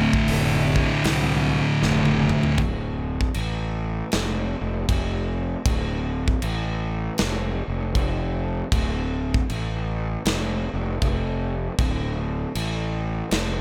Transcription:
Already playing: distorted electric guitar D2 A2 D3
0.13 kick
0.28 fingered electric bass F1, open hi-hat
0.76 distorted electric guitar D2 A2 D3, kick
1.04 fingered electric bass C2, snare, open hi-hat
1.82 fingered electric bass F1, distorted electric guitar D2 A2 D3, snare
2.05 high tom
2.29 mid tom
2.43 floor tom
2.58 fingered electric bass D1, kick, crash
3.21 kick
3.34 fingered electric bass A1, crash
4.12 fingered electric bass F1, snare, crash
4.61 fingered electric bass F1
4.89 fingered electric bass F1, kick, crash
5.66 fingered electric bass D1, kick, crash
6.28 kick
6.42 fingered electric bass A1, crash
7.18 fingered electric bass F1, snare, crash
7.68 fingered electric bass F1
7.95 fingered electric bass F1, kick, crash
8.72 fingered electric bass D1, kick, crash
9.34 kick
9.50 fingered electric bass A1, crash
10.25 fingered electric bass F1, snare, crash
10.73 fingered electric bass F1
11.02 fingered electric bass F1, kick, crash
11.79 fingered electric bass D1, kick, crash
12.55 fingered electric bass A1, crash
13.31 fingered electric bass F1, snare, crash

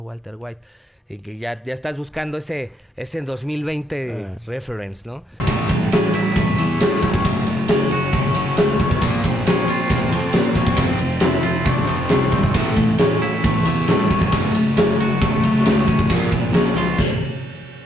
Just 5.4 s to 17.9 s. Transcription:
Already playing: clean electric guitar A3
5.47 picked electric bass A1, clean electric guitar A2, overdriven electric guitar A2 E3 A3, cello A3, kick, ride
5.69 picked electric bass A1, overdriven electric guitar A2 E3, cello G3, kick, ride
5.92 picked electric bass A1, overdriven electric guitar A2 E3, clean electric guitar C#4, snare, ride
6.14 picked electric bass A1, overdriven electric guitar A2 E3, clean electric guitar E4, ride
6.36 picked electric bass A1, overdriven electric guitar A2 E3, clean electric guitar A3, kick, ride
6.58 picked electric bass E2, overdriven electric guitar A2 E3, clean electric guitar E3, ride
6.80 picked electric bass A2, overdriven electric guitar A2 E3, cello G3, clean electric guitar A3, snare, ride
7.02 picked electric bass A1, overdriven electric guitar A2 E3, clean electric guitar C#4, kick, ride
7.14 kick
7.25 picked electric bass F#1, overdriven electric guitar F#2 C#3 F#3, clean electric guitar F#2, cello A3, kick, ride
7.47 picked electric bass F#1, overdriven electric guitar F#2 C#3, ride
7.68 picked electric bass F#1, overdriven electric guitar F#2 C#3, cello A3, clean electric guitar C#4, snare, ride
7.91 picked electric bass F#1, overdriven electric guitar F#2 C#3, cello C#4, clean electric guitar F#4, ride
8.13 picked electric bass F#1, overdriven electric guitar F#2 C#3, clean electric guitar A3, kick, ride
8.25 snare
8.35 picked electric bass F#1, overdriven electric guitar F#2 C#3, clean electric guitar F#3, ride
8.57 picked electric bass C#2, overdriven electric guitar F#2 C#3, clean electric guitar A3, cello A3, snare, ride
8.78 picked electric bass F#1, overdriven electric guitar F#2 C#3, cello B3, clean electric guitar C#4, kick, ride
8.91 kick
9.01 picked electric bass A#1, overdriven electric guitar A#2 F3 A#3, clean electric guitar A#2, cello A#3, kick, ride
9.23 picked electric bass A#1, overdriven electric guitar A#2 F3, kick, ride
9.27 cello C4
9.46 picked electric bass A#1, overdriven electric guitar A#2 F3, clean electric guitar C#4, snare, ride
9.68 picked electric bass A#1, overdriven electric guitar A#2 F3, clean electric guitar F4, ride
9.90 picked electric bass A#1, overdriven electric guitar A#2 F3, clean electric guitar A#3, kick, ride
10.11 picked electric bass F2, overdriven electric guitar A#2 F3, clean electric guitar F3, ride
10.33 overdriven electric guitar A#2 F3, picked electric bass A#2, clean electric guitar A#3, snare, ride
10.55 picked electric bass A#1, overdriven electric guitar A#2 F3, cello C4, clean electric guitar C#4, kick, ride
10.67 kick
10.76 picked electric bass F1, overdriven electric guitar F2 C3 F3, clean electric guitar F2, kick, ride
10.99 picked electric bass F1, overdriven electric guitar F2 C3, ride
11.20 picked electric bass F1, overdriven electric guitar F2 C3, clean electric guitar C4, snare, ride
11.25 cello E4
11.43 picked electric bass F1, overdriven electric guitar F2 C3, clean electric guitar F4, ride
11.64 picked electric bass F1, overdriven electric guitar F2 C3, clean electric guitar A3, cello D4, kick, ride
11.78 snare
11.87 picked electric bass F1, overdriven electric guitar F2 C3, clean electric guitar F3, cello C4, ride
12.09 picked electric bass C2, overdriven electric guitar F2 C3, clean electric guitar A3, snare, ride
12.32 picked electric bass G#1, overdriven electric guitar F2 C3, cello G3, clean electric guitar C4, kick, ride
12.43 kick
12.54 picked electric bass A1, overdriven electric guitar A2 E3 A3, clean electric guitar A2, cello A3, kick, ride
12.76 picked electric bass A1, overdriven electric guitar A2 E3, kick, ride
12.98 picked electric bass A1, overdriven electric guitar A2 E3, clean electric guitar C#4, cello C#4, snare, ride
13.22 picked electric bass A1, overdriven electric guitar A2 E3, clean electric guitar E4, ride
13.42 picked electric bass A1, overdriven electric guitar A2 E3, clean electric guitar A3, kick, ride
13.56 snare
13.65 picked electric bass E2, overdriven electric guitar A2 E3, clean electric guitar E3, ride
13.87 overdriven electric guitar A2 E3, picked electric bass A2, clean electric guitar A3, snare, ride
13.92 cello G3
14.10 picked electric bass F1, overdriven electric guitar A2 E3, clean electric guitar C#4, kick, ride
14.21 kick
14.32 picked electric bass F#1, overdriven electric guitar F#2 C#3 F#3, clean electric guitar F#2, kick, ride
14.36 cello A3
14.55 picked electric bass F#1, overdriven electric guitar F#2 C#3, ride
14.76 picked electric bass F#1, overdriven electric guitar F#2 C#3, cello A3, clean electric guitar C#4, snare, ride
14.99 picked electric bass F#1, overdriven electric guitar F#2 C#3, clean electric guitar F#4, ride
15.12 cello F#3
15.21 picked electric bass F#1, overdriven electric guitar F#2 C#3, cello A3, clean electric guitar A3, kick, ride
15.43 picked electric bass F#1, overdriven electric guitar F#2 C#3, clean electric guitar F#3, ride
15.56 snare
15.65 picked electric bass C#2, overdriven electric guitar F#2 C#3, clean electric guitar A3, snare, ride
15.88 picked electric bass A1, overdriven electric guitar F#2 C#3, clean electric guitar C#4, kick, ride
15.99 kick
16.09 picked electric bass A#1, overdriven electric guitar A#2 F3 A#3, clean electric guitar A#2, cello F3, kick, ride
16.32 picked electric bass A#1, overdriven electric guitar A#2 F3, kick, ride
16.52 picked electric bass A#1, overdriven electric guitar A#2 F3, clean electric guitar C#4, snare, ride
16.75 picked electric bass C#2, overdriven electric guitar A#2 F3, clean electric guitar F4, ride
16.99 kick, crash

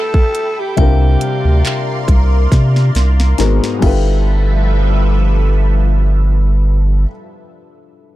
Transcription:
Already playing: felt piano G3 D4 E4 F4 A4 B4, alto saxophone A4, analog synth pad A4 E5 G5 B5
0.14 kick
0.35 closed hi-hat
0.60 alto saxophone G4
0.77 sub bass C2, felt piano C3 G3 D4 F4, alto saxophone G4, analog synth pad A#4 D5 F5 C6, synth bell G5, kick, closed hi-hat
0.81 felt piano A#4
1.21 closed hi-hat
1.45 sub bass D2
1.65 clap, closed hi-hat
2.08 sub bass C2, kick, closed hi-hat
2.52 sub bass C3, kick, snare, closed hi-hat
2.76 snare
2.95 sub bass C2, snare, closed hi-hat
3.20 snare
3.38 sub bass G#1, felt piano G#2 G#3 B3 F#4 A#4, analog synth pad B3 G#4 F#5 A#5, snare, closed hi-hat
3.64 snare
3.79 sub bass G1, analog synth pad F3 A4 B4 E5, felt piano G3 D4 E4, synth bell G5, kick, crash
3.83 analog synth pad G3, felt piano F4 A4 B4

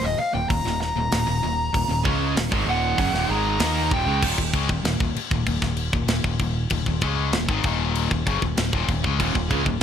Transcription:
0.04 fingered electric bass D#1, overdriven electric guitar D#2 A#2, lead electric guitar D#5
0.18 lead electric guitar F5, muted distorted electric guitar stroke, muted overdriven electric guitar stroke, muted fingered electric bass stroke
0.34 fingered electric bass D#1, overdriven electric guitar D#2 A#2, lead electric guitar G5
0.49 fingered electric bass D#1, overdriven electric guitar D#2 A#2, lead electric guitar A#5, kick, open hi-hat
0.65 fingered electric bass D#1, overdriven electric guitar D#2 A#2, snare
0.81 lead electric guitar A#5, snare
0.96 fingered electric bass D#1, overdriven electric guitar D#2 A#2
1.12 fingered electric bass D#1, overdriven electric guitar D#2 A#2, snare, open hi-hat
1.27 fingered electric bass D#1, overdriven electric guitar D#2 A#2
1.43 fingered electric bass D#1, overdriven electric guitar D#2 A#2
1.74 fingered electric bass D#1, overdriven electric guitar D#2 A#2, kick, open hi-hat
1.89 fingered electric bass D#1, overdriven electric guitar D#2 A#2
2.05 fingered electric bass C#2, overdriven electric guitar C#3 G#3 C#4, kick
2.36 fingered electric bass D#1, overdriven electric guitar D#2 A#2, snare, open hi-hat
2.52 fingered electric bass G#1, overdriven electric guitar G#2 D#3, kick
2.67 fingered electric bass D#1, overdriven electric guitar D#2 A#2 D#3, lead electric guitar F#5
2.98 fingered electric bass F#1, overdriven electric guitar F#2 C#3, kick, open hi-hat
3.14 fingered electric bass D#1, overdriven electric guitar D#2 A#2, snare
3.29 fingered electric bass G#1, overdriven electric guitar G#2 D#3 G#3, lead electric guitar A#5
3.60 fingered electric bass D#2, overdriven electric guitar D#3 A#3 D#4, snare, open hi-hat
3.91 fingered electric bass D#1, overdriven electric guitar D#2 A#2, lead electric guitar G5, kick
4.06 fingered electric bass C#2, overdriven electric guitar C#3 G#3
4.23 fingered electric bass D#1, overdriven electric guitar D#2 A#2, kick, crash
4.38 fingered electric bass D#1, overdriven electric guitar D#2 A#2, kick
4.53 fingered electric bass C#2, overdriven electric guitar C#3 G#3, kick, crash
4.69 fingered electric bass D#1, overdriven electric guitar D#2 A#2, kick
4.83 fingered electric bass D#1, overdriven electric guitar D#2 A#2, snare, crash
5.00 fingered electric bass D#1, overdriven electric guitar D#2 A#2, kick
5.15 muted distorted electric guitar stroke, muted fingered electric bass stroke, muted overdriven electric guitar stroke, crash
5.31 fingered electric bass D#1, overdriven electric guitar D#2 A#2, kick
5.46 fingered electric bass D#1, overdriven electric guitar D#2 A#2, kick, crash
5.62 fingered electric bass D#1, overdriven electric guitar D#2 A#2, kick, snare
5.77 crash
5.93 fingered electric bass D#1, overdriven electric guitar D#2 A#2, kick
6.07 fingered electric bass D#1, overdriven electric guitar D#2 A#2, snare, crash
6.24 fingered electric bass D#1, overdriven electric guitar D#2 A#2, kick
6.39 fingered electric bass D#1, overdriven electric guitar D#2 A#2, kick, crash
6.70 fingered electric bass D#1, overdriven electric guitar D#2 A#2, kick, crash
6.86 fingered electric bass D#1, overdriven electric guitar D#2 A#2, kick
7.01 fingered electric bass C#2, overdriven electric guitar C#3 G#3 C#4, kick, crash
7.33 fingered electric bass D#1, overdriven electric guitar D#2 A#2, snare, crash
7.49 fingered electric bass G#1, overdriven electric guitar G#2 D#3, kick
7.64 fingered electric bass D#1, overdriven electric guitar D#2 A#2 D#3, kick, crash
7.95 crash
8.11 fingered electric bass D#1, overdriven electric guitar D#2 A#2, kick
8.27 fingered electric bass F#1, overdriven electric guitar F#2 C#3, kick, crash
8.42 fingered electric bass D#1, overdriven electric guitar D#2 A#2, kick
8.57 fingered electric bass D#1, overdriven electric guitar D#2 A#2, snare, crash
8.73 fingered electric bass D#1, overdriven electric guitar D#2 A#2, kick
8.88 fingered electric bass D#1, overdriven electric guitar D#2 A#2, kick, crash
9.04 fingered electric bass C#2, overdriven electric guitar C#3 G#3, kick
9.20 fingered electric bass D#1, overdriven electric guitar D#2 A#2, kick, crash
9.35 fingered electric bass D#1, overdriven electric guitar D#2 A#2, kick
9.50 fingered electric bass C#2, overdriven electric guitar C#3 G#3, kick, crash
9.66 fingered electric bass D#1, overdriven electric guitar D#2 A#2, kick
9.80 distorted electric guitar D#2

